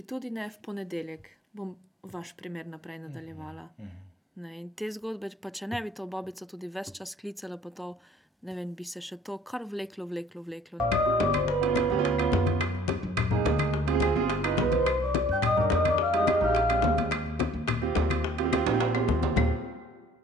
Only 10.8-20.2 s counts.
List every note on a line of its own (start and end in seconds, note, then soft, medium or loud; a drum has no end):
10.80 11.17 A#1 medium
10.80 10.86 D5 medium
10.91 11.19 D#5 loud
10.91 11.18 D#6 medium
10.91 high bongo medium
10.91 high conga soft
10.91 low conga medium
10.91 high timbale loud
10.91 claves medium
11.05 11.45 C4 medium
11.05 11.45 F4 medium
11.05 11.45 G4 medium
11.05 high conga soft
11.20 11.85 G1 medium
11.20 11.34 D5 medium
11.20 11.33 D6 medium
11.20 high bongo medium
11.20 low bongo medium
11.20 high conga soft
11.20 high timbale medium
11.20 low timbale medium
11.33 11.41 C5 medium
11.33 11.40 C6 medium
11.33 high conga medium
11.33 high timbale medium
11.33 claves medium
11.47 12.43 B4 medium
11.47 12.42 B5 medium
11.47 high bongo medium
11.47 high conga soft
11.61 11.67 B3 medium
11.61 11.67 C#4 medium
11.61 11.67 F4 medium
11.61 high conga soft
11.61 high timbale medium
11.68 11.74 B3 medium
11.68 11.74 C#4 medium
11.68 11.74 F4 medium
11.76 11.86 B3 medium
11.76 11.86 C#4 medium
11.76 11.87 F4 medium
11.76 high bongo medium
11.76 high conga medium
11.76 high timbale medium
11.76 low timbale medium
11.76 claves medium
11.90 12.29 D2 medium
11.90 11.95 B3 medium
11.90 11.96 C#4 medium
11.90 11.96 G4 loud
11.90 high bongo soft
11.98 12.12 B3 medium
11.98 12.13 C#4 medium
11.98 12.13 F4 loud
12.05 high bongo medium
12.05 high conga soft
12.05 high timbale medium
12.18 12.58 B3 medium
12.18 12.58 C#4 medium
12.18 12.58 F4 medium
12.18 high bongo soft
12.18 high conga soft
12.18 high timbale medium
12.18 claves medium
12.32 12.98 F#2 medium
12.32 high bongo medium
12.32 low bongo medium
12.32 high conga medium
12.32 low timbale medium
12.46 high bongo soft
12.46 high conga medium
12.46 high timbale medium
12.60 high bongo medium
12.60 high conga soft
12.60 high timbale medium
12.60 claves medium
12.75 high conga soft
12.88 high bongo medium
12.88 high conga medium
12.88 high timbale medium
12.88 low timbale medium
13.03 13.42 F#2 medium
13.03 high conga soft
13.17 high bongo medium
13.17 high conga soft
13.17 low conga medium
13.17 high timbale loud
13.17 claves medium
13.31 13.70 A#3 medium
13.31 13.71 D#4 medium
13.31 13.71 G#4 medium
13.31 high conga soft
13.31 low conga medium
13.45 14.10 D2 medium
13.45 high bongo medium
13.45 low bongo medium
13.45 high timbale medium
13.45 low timbale medium
13.59 high conga medium
13.59 high timbale medium
13.59 claves medium
13.73 high bongo medium
13.73 high conga soft
13.87 13.92 C4 medium
13.87 13.92 F4 medium
13.87 13.93 G#4 loud
13.87 high conga soft
13.87 high timbale medium
13.94 13.99 C4 medium
13.94 13.99 F4 medium
13.94 14.00 G#4 loud
14.00 14.11 C4 medium
14.00 14.12 F4 medium
14.00 14.12 G#4 loud
14.00 high bongo medium
14.00 high conga medium
14.00 high timbale medium
14.00 low timbale medium
14.00 claves medium
14.15 14.55 G1 medium
14.15 14.20 C4 medium
14.15 14.21 F4 medium
14.15 14.21 G#4 loud
14.15 high bongo soft
14.22 14.29 C4 medium
14.22 14.30 F4 medium
14.22 14.30 G#4 loud
14.29 high bongo medium
14.29 high conga soft
14.29 high timbale medium
14.44 14.83 D#4 medium
14.44 14.84 F4 medium
14.44 14.84 B4 medium
14.44 high bongo soft
14.44 high conga soft
14.44 high timbale medium
14.44 claves medium
14.57 15.23 C2 medium
14.57 14.65 B5 medium
14.57 high bongo medium
14.57 low bongo medium
14.57 high conga medium
14.57 low timbale medium
14.61 14.65 B4 medium
14.66 14.68 B4 medium
14.66 14.68 B5 medium
14.66 14.77 C6 medium
14.70 14.77 C5 medium
14.70 high bongo soft
14.70 high conga medium
14.70 high timbale medium
14.78 15.00 C5 medium
14.78 14.99 C6 medium
14.86 high bongo medium
14.86 high conga soft
14.86 high timbale medium
14.86 claves medium
15.00 15.15 D5 medium
15.00 15.14 D6 medium
15.00 high conga soft
15.14 15.23 D5 medium
15.14 15.22 D6 medium
15.14 high bongo medium
15.14 high conga loud
15.14 high timbale medium
15.14 low timbale medium
15.29 15.68 G2 medium
15.29 15.38 G5 loud
15.29 15.37 G6 medium
15.29 high conga soft
15.42 15.59 D#5 loud
15.42 15.57 D#6 medium
15.42 high bongo medium
15.42 high conga soft
15.42 low conga medium
15.42 high timbale loud
15.42 claves medium
15.56 15.96 D4 medium
15.56 15.96 D#4 medium
15.56 15.96 A#4 medium
15.56 15.66 D5 medium
15.56 15.65 D6 medium
15.56 high conga soft
15.56 low conga medium
15.70 16.36 F2 medium
15.70 15.85 D#6 medium
15.70 high bongo medium
15.70 low bongo medium
15.70 high conga soft
15.70 high timbale medium
15.70 low timbale medium
15.74 15.86 D#5 medium
15.85 16.00 D5 medium
15.85 16.00 D6 medium
15.85 high conga medium
15.85 high timbale medium
15.85 claves medium
15.98 16.15 F5 loud
15.98 16.13 F6 medium
15.98 high bongo medium
15.98 high conga soft
16.13 16.18 G#3 medium
16.13 16.18 D#4 medium
16.13 16.18 G4 medium
16.13 16.29 D#5 medium
16.13 16.28 D#6 medium
16.13 high conga soft
16.13 high timbale medium
16.20 16.25 G#3 medium
16.20 16.25 D#4 medium
16.20 16.25 G4 medium
16.27 16.37 G#3 medium
16.27 16.37 D#4 medium
16.27 16.37 G4 medium
16.27 16.36 D#5 medium
16.27 16.35 D#6 medium
16.27 high bongo medium
16.27 high conga medium
16.27 high timbale medium
16.27 low timbale medium
16.27 claves medium
16.41 16.80 A#1 medium
16.41 16.46 G#3 medium
16.41 16.46 D#4 medium
16.41 16.46 G4 medium
16.41 16.95 F5 medium
16.41 16.95 F6 medium
16.41 high bongo soft
16.48 16.55 G#3 medium
16.48 16.56 D#4 medium
16.48 16.56 G4 medium
16.55 high bongo medium
16.55 high conga soft
16.55 high timbale medium
16.69 17.09 G#3 medium
16.69 17.09 C4 medium
16.69 17.09 D4 medium
16.69 17.09 G4 medium
16.69 high bongo soft
16.69 high conga soft
16.69 high timbale medium
16.69 claves medium
16.82 17.48 D#2 medium
16.82 high bongo medium
16.82 low bongo medium
16.82 high conga medium
16.82 low timbale medium
16.97 high bongo soft
16.97 high conga medium
16.97 high timbale medium
17.11 high bongo medium
17.11 high conga soft
17.11 high timbale medium
17.11 claves medium
17.26 high conga soft
17.39 high bongo medium
17.39 high conga loud
17.39 high timbale medium
17.39 low timbale medium
17.53 17.93 D#2 medium
17.53 high conga soft
17.68 high bongo medium
17.68 high conga soft
17.68 low conga medium
17.68 high timbale loud
17.68 claves medium
17.82 18.21 C4 medium
17.82 18.22 F4 medium
17.82 18.22 G4 medium
17.82 high conga soft
17.95 18.61 D#2 medium
17.95 high bongo medium
17.95 low bongo medium
17.95 high conga soft
17.95 high timbale medium
17.95 low timbale medium
18.10 high conga medium
18.10 high timbale medium
18.10 claves medium
18.24 high bongo medium
18.24 high conga soft
18.38 18.43 C4 medium
18.38 18.44 F4 medium
18.38 18.44 G4 medium
18.38 high conga soft
18.38 high timbale medium
18.44 18.50 C4 medium
18.44 18.50 F4 medium
18.44 18.51 G4 medium
18.52 18.62 C4 medium
18.52 18.63 F4 medium
18.52 18.63 G4 loud
18.52 high bongo medium
18.52 high conga loud
18.52 high timbale medium
18.52 low timbale medium
18.52 claves medium
18.66 19.06 A#1 medium
18.66 18.71 C4 medium
18.66 18.71 F4 medium
18.66 18.72 G4 loud
18.66 high timbale medium
18.73 18.88 C4 medium
18.73 18.89 F4 medium
18.73 18.89 G4 loud
18.80 high bongo medium
18.80 high conga soft
18.80 high timbale loud
18.94 19.34 C4 medium
18.94 19.34 F4 medium
18.94 19.34 G4 medium
18.94 high bongo soft
18.94 high conga soft
18.94 low timbale medium
18.94 claves medium
19.08 19.33 D#2 medium
19.08 high bongo medium
19.08 low bongo medium
19.08 high conga medium
19.23 high bongo soft
19.23 high conga medium
19.23 low timbale loud
19.36 19.50 D#2 medium
19.36 19.50 C4 medium
19.36 19.50 F4 medium
19.36 19.50 G4 medium
19.36 low bongo loud
19.36 low conga loud
19.36 low timbale loud
19.36 claves loud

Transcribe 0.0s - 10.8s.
tudi ne, v ponedeljek bom vaš primer naprej nadaljevala. Ne, in te zgodbe, pa če ne bi to babica tudi ves čas klicala, pa to, ne vem, bi se še to kar vleklo, vleklo, vleklo.